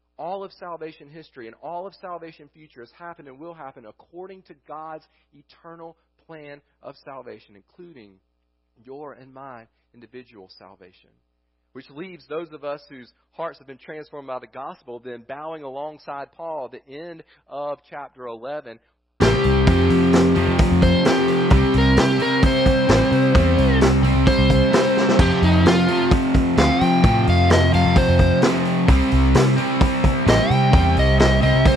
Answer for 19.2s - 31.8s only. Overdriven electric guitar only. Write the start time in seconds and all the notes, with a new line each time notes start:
19.20 C3 G3
19.24 C4
19.67 F2 C3
19.71 F3
20.35 C3 F3
20.40 F2
21.04 F2 C3 F3
21.50 C3 G3
21.54 C4
22.19 C3 G3 C4
22.88 C3 G3
22.92 C4
23.34 C3 G3 C4
24.03 G3 C4
24.07 C3
24.71 C3 G3 C4
25.17 F2 C3
25.21 F3
25.87 F2 C3 F3
26.56 F2 C3 F3
27.02 F2 C3 F3
27.72 F2 C3 F3
28.41 F2 C3 F3
28.87 C3 G3 C4
29.56 C3 G3 C4
30.26 C3 G3 C4
30.71 C3 G3
30.75 C4
31.41 C3 G3 C4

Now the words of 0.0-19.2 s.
All of salvation history and all of salvation future has happened and will happen according to God's eternal plan of salvation, including your and my individual salvation. Which leaves those of us whose hearts have been transformed by the gospel then bowing alongside Paul at the end of chapter 11,